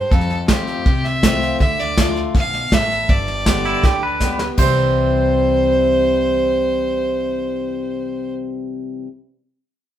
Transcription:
Already playing: G2 C5
0.11 F2 A4, kick, snare
0.21 snare
0.30 snare
0.48 F3 A3 C4 F4 G4, kick, snare, hi-hat pedal
0.67 snare
0.86 C2 C3, kick, snare
1.05 E5, snare
1.22 F3 A3 C4 F4, kick, snare, hi-hat pedal
1.42 snare
1.60 D2 D3 E5, kick, snare
1.79 D5, snare
1.97 D3 A3 D4 F4, kick, snare, hi-hat pedal
2.16 snare
2.35 B1 B2 F5, kick, snare
2.44 snare
2.53 snare
2.72 A1 A2 E5, kick, snare, hi-hat pedal
2.91 snare
3.09 G1 G2 D5, kick, snare
3.28 snare
3.46 D3 G3 B3 G4, kick, snare, hi-hat pedal
3.65 E4, snare
3.83 D2 D3 G4, kick, snare
4.03 B4
4.20 D3 G3 B3 G4, kick, snare, hi-hat pedal
4.39 B3 G4, snare
4.57 C2 C3 E3 G3 C4 C5, kick, crash
4.62 E4

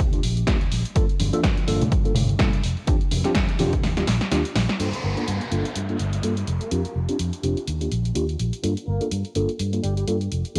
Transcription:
0.00 D#2, kick
0.13 A#3 D4 F4 G4, closed hi-hat
0.23 A#1, open hi-hat, shaker
0.37 closed hi-hat, shaker
0.47 A#3 D4 F4 G4, kick, snare, closed hi-hat
0.61 closed hi-hat
0.71 A#1, open hi-hat
0.85 closed hi-hat, shaker
0.95 G2 A#3 D4 F4 A4, kick, closed hi-hat
1.09 closed hi-hat
1.20 G1, open hi-hat, high conga, shaker
1.33 A#3 D4 F4 A4, muted fingered electric bass stroke, closed hi-hat, shaker
1.43 G2, kick, snare, closed hi-hat, high conga, shaker
1.57 closed hi-hat
1.67 G1 A#3 D4 F4 A4, open hi-hat, shaker
1.81 closed hi-hat, low conga, shaker
1.91 G2, kick, closed hi-hat, shaker
2.05 A#3 D4 F4 A4, closed hi-hat
2.15 G1, open hi-hat, low conga, shaker
2.29 closed hi-hat, shaker
2.39 G2 A#3 D4 F4 A4, kick, snare, closed hi-hat, low conga, shaker
2.53 closed hi-hat
2.64 F1, open hi-hat, shaker
2.77 closed hi-hat, shaker
2.87 F2 C4 D4 F4 G4, kick, closed hi-hat
3.01 muted fingered electric bass stroke, closed hi-hat
3.11 F1, open hi-hat, high conga, shaker
3.24 C4 D4 F4 G4, snare, closed hi-hat, shaker
3.35 F2, kick, snare, closed hi-hat, high conga, shaker
3.49 closed hi-hat
3.59 F1 C4 D4 F4 G4, open hi-hat, high conga, shaker
3.73 kick, closed hi-hat, low conga, shaker
3.84 D#2, snare, open hi-hat, shaker
3.97 A#3 D4 F4 G4, snare, closed hi-hat
4.07 A#1, snare, open hi-hat, shaker
4.21 snare, closed hi-hat, shaker
4.31 D#2 A#3 D4 F4 G4, snare, closed hi-hat
4.45 closed hi-hat
4.55 A#1, snare, open hi-hat, shaker
4.69 snare, closed hi-hat
4.79 G2 A#3 D4 F4 A4, closed hi-hat, downlifter
4.93 closed hi-hat
5.04 G1 A#3 A#4
5.17 A#3 D4 F4 A4, closed hi-hat
5.28 G2, closed hi-hat
5.41 closed hi-hat
5.51 G1 A#3 D4 F4 A4, closed hi-hat
5.65 closed hi-hat
5.75 G2, closed hi-hat
5.89 A#3 D4 F4 A4, closed hi-hat
5.99 G1, closed hi-hat
6.13 closed hi-hat
6.23 G2 A#3 D4 F4 A4, closed hi-hat
6.37 closed hi-hat
6.47 F1, closed hi-hat
6.61 A#3 A#4, closed hi-hat
6.71 F2 C4 D4 F4 G4, closed hi-hat
6.85 muted fingered electric bass stroke, closed hi-hat
6.96 F1
7.09 C4 D4 F4 G4, muted fingered electric bass stroke, closed hi-hat
7.19 F2, closed hi-hat
7.33 closed hi-hat
7.43 F1 C4 D4 F4 G4, closed hi-hat
7.57 closed hi-hat
7.67 D#2, closed hi-hat
7.81 A#3 D4 F4 G4, closed hi-hat
7.92 A#1, closed hi-hat
8.05 closed hi-hat
8.15 D#2 A#3 D4 F4 G4, closed hi-hat
8.29 closed hi-hat
8.39 A#1, closed hi-hat
8.53 closed hi-hat
8.63 G2 A#3 D4 F4 A4, closed hi-hat
8.77 closed hi-hat
8.87 G1 A#3 A#4
9.01 A#3 D4 F4 A4, muted fingered electric bass stroke, closed hi-hat
9.12 G2, closed hi-hat
9.25 closed hi-hat
9.35 G1 A#3 D4 F4 A4, closed hi-hat
9.49 closed hi-hat
9.59 G2, closed hi-hat
9.73 A#3 D4 F4 A4, closed hi-hat
9.83 G1 G3 G4, closed hi-hat
9.97 G3 G4, closed hi-hat
10.07 G2 A#3 D4 F4 A4, closed hi-hat
10.21 closed hi-hat
10.32 F1, closed hi-hat
10.45 closed hi-hat
10.55 C4 D4 F4, closed hi-hat

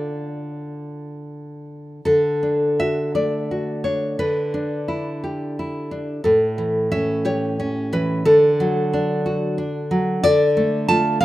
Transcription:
Already playing: D3 D4 F4 D5
2.05 D3 A4
2.43 D4
2.80 F#4 E5
3.15 A3 D5
3.51 F#4
3.84 D4 C#5
4.19 D3 B4
4.54 D4
4.88 E4
5.24 G4
5.59 E4
5.91 D4
6.24 A2 A4
6.58 E3
6.92 C#4 E5
7.25 G4 C#5
7.60 C#4
7.93 E3 B4
8.25 D3 A4
8.60 F#3
8.93 D4
9.26 F#4
9.58 D4
9.91 F#3
10.24 D3 D5
10.57 A3
10.88 A3 F4 A5
11.21 C#3 F5

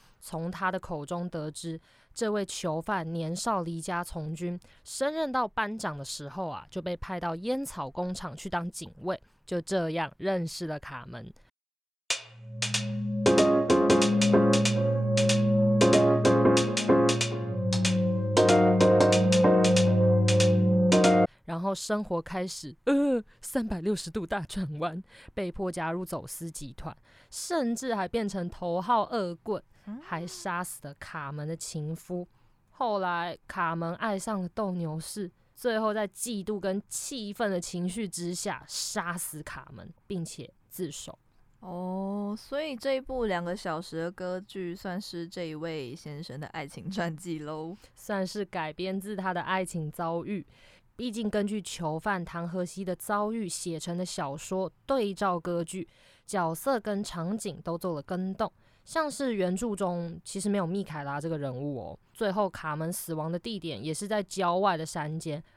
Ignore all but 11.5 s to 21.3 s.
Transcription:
12.10 A#2 G#3 C#5, closed hi-hat
12.62 closed hi-hat
12.74 closed hi-hat
13.26 C#4 F4 G#4 C5, closed hi-hat
13.38 C#4 F4 G#4 D#5, closed hi-hat
13.70 C#4 F4 G#4 C5, closed hi-hat
13.90 C#4 F4 G#4 C5, closed hi-hat
14.02 closed hi-hat
14.22 closed hi-hat
14.33 C#4 F4 G#4 C5
14.53 closed hi-hat
14.65 closed hi-hat
15.17 closed hi-hat
15.29 closed hi-hat
15.81 C#4 F4 G#4 C5, closed hi-hat
15.93 C#4 F4 G#4 D#5, closed hi-hat
16.25 C#4 F4 G#4 C5, closed hi-hat
16.45 C#4 F4 G#4 C5
16.57 closed hi-hat
16.77 closed hi-hat
16.89 C#4 F4 G#4 C5
17.09 closed hi-hat
17.21 G#2 F#3 C5, closed hi-hat
17.73 closed hi-hat
17.85 closed hi-hat
18.37 D#4 F#4 A#4 C5, closed hi-hat
18.49 D#4 F#4 A#4 F5, closed hi-hat
18.80 D#4 F#4 A#4 C5, closed hi-hat
19.00 D#4 F#4 A#4 C5, closed hi-hat
19.12 closed hi-hat
19.32 closed hi-hat
19.44 D#4 F#4 A#4 C5
19.64 closed hi-hat
19.76 closed hi-hat
20.28 closed hi-hat
20.40 closed hi-hat
20.92 D#4 F#4 A#4 C5, closed hi-hat
21.04 D#4 F#4 A#4 F5, closed hi-hat

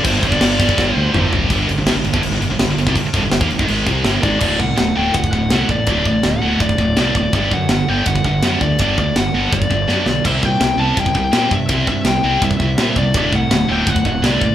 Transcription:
0.04 G1 G2 D3 G3 C5, kick, crash
0.23 G1 D5, kick, crash
0.32 kick
0.41 G1, snare, crash
0.60 G2 D3 G3, kick, crash
0.69 kick
0.78 G1, kick, snare
0.96 D2 C5
1.13 G1 G2 D3 G3, mid tom
1.33 G1, floor tom
1.50 G1 G2 D3 G3, kick, crash
1.69 G1 G2 D3, crash
1.77 G1 G2 D3
1.86 G#1 G#2 D#3, snare, crash
1.95 G1 G2 D3
2.04 G1 G2 D3, crash
2.13 G1 G2 D3, kick
2.23 G1 G2 D3, crash
2.31 G1 G2 D3
2.41 G1 G2 D3, crash
2.50 G1 G2 D3
2.59 G1 G2 D3, snare, crash
2.69 G1 G2 D3
2.77 G1 G2 D3, crash
2.87 C2 C3 G3, kick
2.96 G1 G2 D3, kick, crash
3.04 muted fingered electric bass stroke, muted distorted electric guitar stroke
3.13 G1 G2 D3, kick, crash
3.23 G1 G2 D3
3.31 G1 G2 D3, snare, crash
3.40 D#2 D#3 A#3, kick
3.50 G1 G2 D3, crash
3.59 G#1 G#2 D#3, kick
3.68 G#1 G#2 D#3 G#3, crash
3.86 C2 C3 G3 C4, kick, crash
4.05 G1 G2 D3 G3, snare, crash
4.22 G#1 G#2 D#3 G#3 D5, kick, crash
4.40 D1 D2 A2 D3 D5, kick, crash
4.59 C2 D2 A2 F#5, kick
4.76 D1 D2 A2 F#5, snare, ride bell
4.95 D1 D2 A2 D3 G5
5.14 D1 D2 A2 F#5, kick, ride bell
5.24 kick
5.32 D1 D2 A2 F#5, kick
5.50 C2 D2 A2 D3, snare, ride bell
5.69 A1 D2 A2 D5, kick
5.86 D1 D2 A2 D3, kick, ride bell
6.05 A1 D2 A2 D5, kick
6.23 D1 D2 A2 F#5, snare, ride bell
6.42 D1 D2 A2 D3
6.60 D1 D2 A2 D5, kick, ride bell
6.69 kick
6.78 D1 D2 A2, kick
6.96 C2 D2 A2 D3 D5, snare, ride bell
7.15 D1 D2 A2 D5, kick
7.33 G1 G2 D3 G3 D5, kick, ride bell
7.51 F#2 G2 D3 F#5, kick
7.69 G1 G2 D3 F#5, snare, ride bell
7.88 G1 G2 D3 G3 G5
8.06 G1 G2 D3 F#5, kick, ride bell
8.15 kick
8.24 G1 G2 D3 F#5, kick
8.42 F#2 G2 D3 G3, snare, ride bell
8.61 D2 G2 D3 D5, kick
8.79 G1 G2 D3 G3 D5, kick, ride bell
8.98 D2 G2 D3 D5, kick
9.16 G1 G2 D3 F#5, snare, ride bell
9.34 G1 G2 D3 G3
9.52 G1 G2 D3 D5, kick, ride bell
9.62 kick
9.70 G1 G2 D3, kick
9.88 F#2 G2 D3 G3, snare
10.06 B1 G2 D3 D5, snare
10.24 C2 C3 G3 C4 E5, kick, crash, ride bell
10.43 A#2 C3 G3 G5, kick
10.60 C2 C3 G3 G5, snare, ride bell
10.77 C2 C3 G3 C4 A5
10.97 C2 C3 G3 G5, kick, ride bell
11.06 kick
11.14 C2 C3 G3 G5, kick
11.32 A#2 C3 G3 C4, snare, ride bell
11.50 G2 C3 G3 E5, kick
11.69 C2 C3 G3 C4, kick, ride bell
11.87 G2 C3 G3 E5, kick
12.04 C2 C3 G3 G5, snare, ride bell
12.23 C2 C3 G3 C4
12.42 C2 C3 G3 E5, kick, ride bell
12.51 kick
12.60 C2 C3 G3, kick
12.78 A#2 C3 G3 C4, snare, ride bell
12.96 C2 C3 G3 D5, kick
13.14 D1 D2 A2 D3, kick, ride bell
13.18 D5
13.32 C2 D2 A2 F#5, kick
13.50 D1 D2 A2 F#5, snare, ride bell
13.68 D1 D2 A2 D3 G5
13.87 D1 D2 A2 F#5, kick, ride bell
13.96 kick
14.05 D1 D2 A2, kick
14.22 C2 D2 A2 D3 D5, snare, ride bell
14.41 A1 D2 A2, kick

